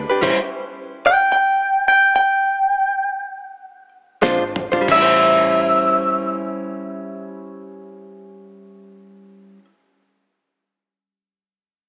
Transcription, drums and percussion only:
0.23 kick loud
0.23 closed hi-hat medium
0.23 crash medium
4.23 kick medium
4.23 snare medium
4.56 mid tom medium
4.73 floor tom medium
4.88 kick loud
4.88 crash medium

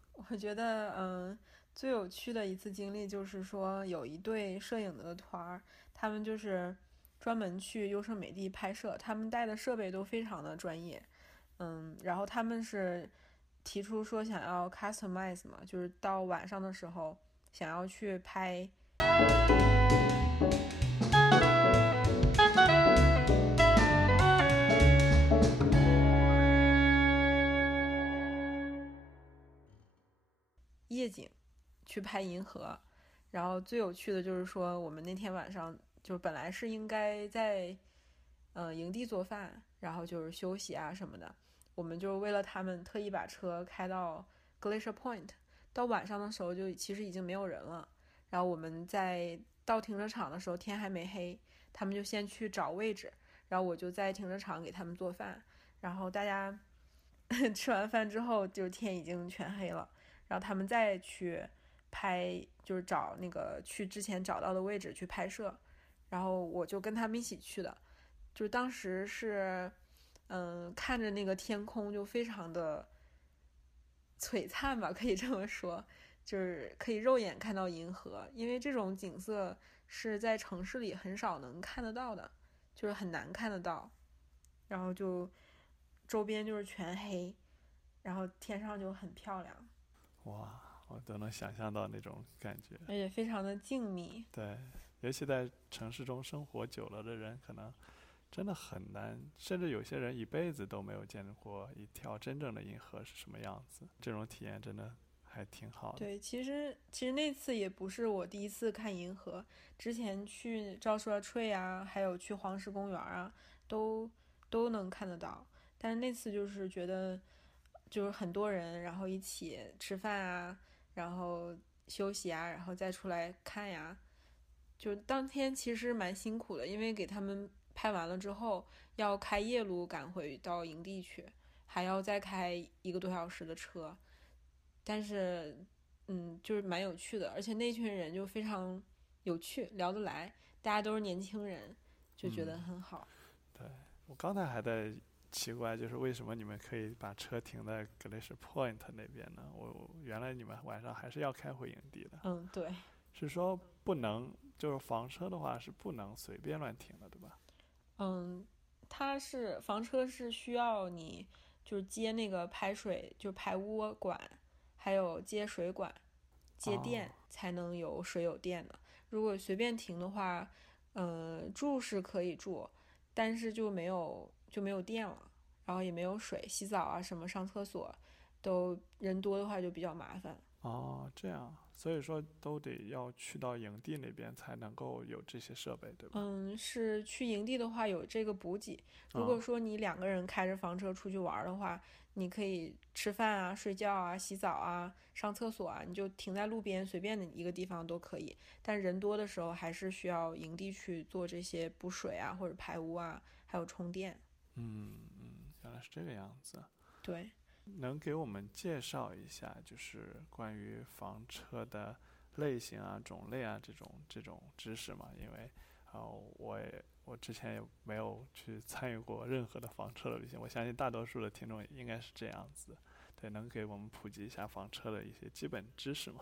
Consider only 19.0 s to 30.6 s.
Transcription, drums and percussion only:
19.28 hi-hat pedal soft
19.28 ride medium
19.48 ride soft
19.59 ride medium
19.90 hi-hat pedal medium
19.90 ride medium
20.09 ride medium
20.51 hi-hat pedal medium
20.51 ride medium
20.70 ride soft
20.82 ride medium
21.01 snare medium
21.12 hi-hat pedal medium
21.12 ride medium
21.31 snare medium
21.31 ride soft
21.43 ride medium
21.73 hi-hat pedal medium
21.73 ride medium
22.04 ride medium
22.23 kick medium
22.34 hi-hat pedal medium
22.34 ride medium
22.45 snare soft
22.54 snare soft
22.54 ride soft
22.66 ride medium
22.96 hi-hat pedal medium
22.96 ride medium
23.27 ride medium
23.58 hi-hat pedal medium
23.58 ride medium
23.76 snare medium
23.76 ride medium
24.19 hi-hat pedal medium
24.19 ride medium
24.38 ride soft
24.49 ride medium
24.68 snare soft
24.80 hi-hat pedal medium
24.80 ride medium
24.99 ride medium
25.10 snare soft
25.41 snare medium
25.41 hi-hat pedal medium
25.61 floor tom medium
25.72 kick medium
25.72 crash medium
25.92 cymbal swell soft

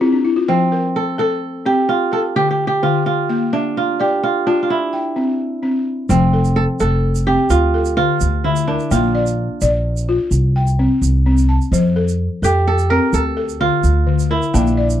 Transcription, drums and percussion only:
6.10 shaker medium
6.45 shaker soft
6.80 shaker medium
7.15 shaker soft
7.50 shaker medium
7.85 shaker soft
8.21 shaker medium
8.56 shaker soft
8.79 shaker soft
8.91 shaker medium
9.26 shaker soft
9.61 shaker medium
9.97 shaker soft
10.32 shaker medium
10.67 shaker soft
11.03 shaker medium
11.38 shaker soft
11.61 shaker soft
11.73 shaker medium
12.08 shaker medium
12.44 shaker medium
12.79 shaker medium
13.13 shaker medium
13.49 shaker medium
13.84 shaker medium
14.19 shaker medium
14.43 shaker soft
14.55 shaker medium
14.67 shaker soft
14.90 shaker soft

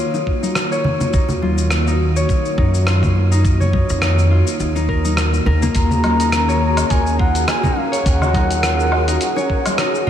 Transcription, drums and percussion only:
0.14 high bongo medium
0.14 cabasa soft
0.27 kick medium
0.43 high conga medium
0.43 cabasa medium
0.55 cross-stick loud
0.55 cabasa medium
0.72 cabasa soft
0.84 low conga medium
1.01 high bongo medium
1.01 low conga medium
1.01 cabasa medium
1.13 kick loud
1.13 cabasa medium
1.29 low conga loud
1.29 cabasa soft
1.42 high conga medium
1.58 cabasa medium
1.71 cross-stick loud
1.71 cabasa medium
1.87 cabasa soft
2.16 cabasa medium
2.29 kick loud
2.29 cabasa medium
2.45 cabasa soft
2.58 kick loud
2.74 cabasa medium
2.87 cross-stick loud
2.87 cabasa medium
3.03 kick medium
3.03 low conga medium
3.03 cabasa soft
3.15 high bongo soft
3.32 cabasa medium
3.45 kick loud
3.45 cabasa medium
3.61 low conga medium
3.61 cabasa soft
3.73 kick loud
3.73 high conga medium
3.89 cabasa medium
4.02 cross-stick loud
4.02 cabasa medium
4.19 cabasa soft
4.47 high bongo soft
4.47 cabasa medium
4.60 cabasa medium
4.76 high bongo medium
4.76 cabasa soft
4.89 kick medium
5.05 high conga medium
5.05 cabasa medium
5.17 cross-stick loud
5.17 cabasa medium
5.34 high bongo soft
5.34 cabasa soft
5.46 low conga medium
5.62 high bongo medium
5.62 low conga medium
5.62 cabasa medium
5.75 kick loud
5.75 closed hi-hat soft
5.75 cabasa soft
5.91 low conga medium
5.91 cabasa soft
6.04 closed hi-hat soft
6.04 high conga medium
6.04 low woodblock medium
6.20 closed hi-hat soft
6.20 cabasa medium
6.32 cross-stick medium
6.32 closed hi-hat medium
6.32 cabasa medium
6.49 cabasa soft
6.77 closed hi-hat soft
6.77 cabasa medium
6.77 low woodblock medium
6.90 kick loud
6.90 closed hi-hat soft
6.90 cabasa soft
7.07 cabasa soft
7.19 kick loud
7.35 closed hi-hat soft
7.35 cabasa medium
7.48 cross-stick medium
7.48 closed hi-hat medium
7.48 cabasa medium
7.48 low woodblock medium
7.64 kick medium
7.64 low conga medium
7.64 cabasa soft
7.77 high bongo soft
7.93 closed hi-hat soft
7.93 cabasa medium
8.06 kick loud
8.06 closed hi-hat medium
8.06 cabasa soft
8.22 low conga medium
8.22 cabasa soft
8.22 low woodblock medium
8.33 kick medium
8.33 closed hi-hat soft
8.33 high conga medium
8.51 closed hi-hat soft
8.51 cabasa medium
8.63 cross-stick loud
8.63 closed hi-hat medium
8.63 cabasa medium
8.80 cabasa soft
8.92 low woodblock medium
9.08 closed hi-hat soft
9.08 cabasa medium
9.21 closed hi-hat medium
9.21 cabasa soft
9.36 high bongo medium
9.36 cabasa soft
9.50 kick medium
9.66 closed hi-hat soft
9.66 high conga medium
9.66 cabasa medium
9.66 low woodblock medium
9.78 cross-stick medium
9.78 closed hi-hat medium
9.78 cabasa soft
9.95 cabasa soft

